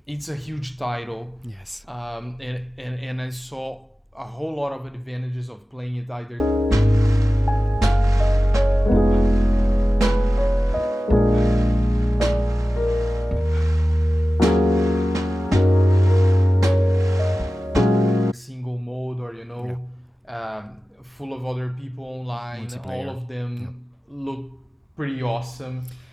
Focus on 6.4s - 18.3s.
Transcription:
Already playing: upright bass C#2, grand piano G#3 C#4 D#4 F4 G#4 A#4
6.71 upright bass G#1, brush sweep, snare
7.48 grand piano G#5
7.81 upright bass F#1, grand piano F5, brush sweep, snare, hi-hat pedal
8.20 grand piano D#5
8.54 grand piano C#5, snare
8.86 grand piano G#3 B3
8.90 upright bass F1, grand piano D#4 F4, brush sweep
8.97 grand piano G#4
10.01 grand piano B4, brush sweep, snare, hi-hat pedal
10.38 grand piano C#5
10.74 grand piano D#5, muted upright bass stroke
11.08 upright bass A#1, grand piano G#3 A#3 D4, brush sweep
11.12 grand piano F4 G#4
12.20 grand piano D5, brush sweep, snare, hi-hat pedal
12.76 grand piano A#4
13.31 upright bass D#2, brush sweep
14.40 grand piano F#3 A#3 C#4 F4, brush sweep, snare, hi-hat pedal
14.44 grand piano G#4
15.15 snare
15.51 upright bass F#2, grand piano C#4 D#4 F#4 A#4, brush sweep, snare
16.07 grand piano A#4
16.62 grand piano C#5, brush sweep, snare, hi-hat pedal
17.19 grand piano D#5
17.39 upright bass D2
17.75 upright bass A#2, grand piano F#3 G#3 C#4 F4 G#4, brush sweep, snare

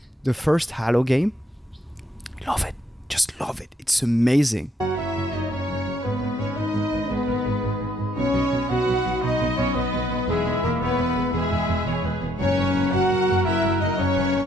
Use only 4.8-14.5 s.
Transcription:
Already playing: harp F#2 A#3 C#4 F#4, french horn section F#4, trumpet F#4, oboe C#5, violin section F#5, clarinet F#5, flute A#5
4.80 harp C#3, viola section A#4
4.95 double bass section F#1, cello section F#2, harp A#3, french horn section E4, trumpet E4, viola section C#5, violin section E5, clarinet E5
5.15 double bass section F#1, cello section F#2, harp C#3
5.31 double bass section F#1, cello section F#2, harp A#3, french horn section D#4, trumpet D#4, violin section D#5, clarinet D#5
5.49 double bass section F#1, cello section F#2, french horn section C#4, trumpet C#4, harp F#4, violin section C#5, clarinet C#5
5.68 double bass section F#1, cello section F#2, harp A#3
5.86 double bass section F#1, cello section F#2, harp C#3
6.01 double bass section G#1, harp G#2, cello section G#2, french horn section B3, trumpet B3, viola section B4, clarinet B4, violin section B4, oboe D#5, flute B5
6.21 double bass section G#1, cello section G#2, harp G#3
6.39 double bass section G#1, cello section G#2, harp B3, french horn section C#4, trumpet C#4, violin section C#5, clarinet C#5
6.56 double bass section G#1, cello section G#2, french horn section D#4, harp D#4, trumpet D#4, clarinet D#5, violin section D#5
6.74 double bass section G#1, cello section G#2, harp B3
6.92 double bass section G#1, cello section G#2, harp G#3
7.09 double bass section G#1, cello section G#2, harp D#3, french horn section B3, trumpet B3, viola section G#4, violin section B4, clarinet B4
7.28 double bass section G#1, cello section G#2, harp G#3, viola section A#4
7.45 double bass section G#1, cello section G#2, harp B3, viola section G#4
7.63 double bass section G#1, cello section G#2, harp D#4
7.80 double bass section G#1, cello section G#2, harp B3
7.99 double bass section G#1, cello section G#2, harp G#3
8.16 double bass section B1, harp B2, cello section B2, french horn section C#4, trumpet C#4, viola section F#4, violin section C#5, clarinet C#5
8.33 double bass section B1, cello section B2, harp B3, viola section D#5
8.52 double bass section B1, cello section B2, viola section C#5
8.69 double bass section B1, cello section B2, harp F#4, trumpet F#4, french horn section F#4, viola section B4, clarinet F#5, violin section F#5
8.87 double bass section B1, cello section B2, harp D#4
9.04 double bass section B1, cello section B2, harp B3
9.21 double bass section B1, cello section B2, harp F#3, trumpet D#4, french horn section D#4, violin section D#5, clarinet D#5, viola section D#5
9.39 double bass section B1, cello section B2, harp B3
9.57 double bass section B1, cello section B2, trumpet C#4, french horn section C#4, harp D#4, violin section C#5, clarinet C#5
9.75 double bass section B1, cello section B2, trumpet B3, french horn section B3, harp F#4, clarinet B4, violin section B4
9.93 double bass section B1, cello section B2, harp D#4
10.10 double bass section B1, cello section B2
10.27 double bass section E1, cello section E2, harp E2, trumpet G#3, french horn section G#3, violin section G#4, clarinet G#4, oboe E5, viola section E5, flute B5
10.45 double bass section E1, cello section E2, harp G#3
10.63 double bass section E1, cello section E2, trumpet A#3, french horn section A#3, harp B3, violin section A#4, clarinet A#4
10.81 double bass section E1, cello section E2, trumpet B3, french horn section B3, harp G#4, violin section B4, clarinet B4, viola section C#5
10.98 double bass section E1, cello section E2, viola section B4
11.16 double bass section E1, cello section E2, harp G#3, viola section G#4
11.33 double bass section E1, cello section E2, harp B2, french horn section G#3, trumpet G#3, violin section G#4, clarinet G#4, viola section E5
11.51 double bass section E1, cello section E2, harp G#3
11.69 double bass section E1, cello section E2, harp B3
11.86 double bass section E1, cello section E2, harp G#4, viola section C#5
12.04 double bass section E1, cello section E2, harp B3, viola section B4
12.21 double bass section E1, cello section E2, harp G#3, viola section G#4
12.38 double bass section F#1, harp F#2, cello section F#2, timpani F#2, trumpet C#4, french horn section C#4, viola section A#4, violin section C#5, clarinet C#5, oboe F#5, flute A#5
12.57 double bass section F#1, cello section F#2, harp F#3, viola section C#5
12.74 double bass section F#1, cello section F#2, harp A#3, viola section B4
12.92 double bass section F#1, cello section F#2, trumpet F#4, french horn section F#4, viola section A#4, harp A#4, violin section F#5, clarinet F#5
13.10 double bass section F#1, cello section F#2, harp A#3
13.27 double bass section F#1, cello section F#2, harp F#3
13.45 double bass section F#1, cello section F#2, harp C#3, trumpet E4, french horn section E4, violin section E5, clarinet E5
13.63 double bass section F#1, cello section F#2, harp F#3
13.80 double bass section F#1, cello section F#2, harp A#3, trumpet D#4, french horn section D#4, violin section D#5, clarinet D#5
13.97 double bass section F#1, cello section F#2, trumpet C#4, french horn section C#4, harp A#4, violin section C#5, viola section C#5, clarinet C#5
14.15 double bass section F#1, cello section F#2, harp A#3, viola section B4
14.33 double bass section F#1, cello section F#2, harp F#3, viola section A#4

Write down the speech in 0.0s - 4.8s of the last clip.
the first Halo game. Love it. Just love it. It's amazing.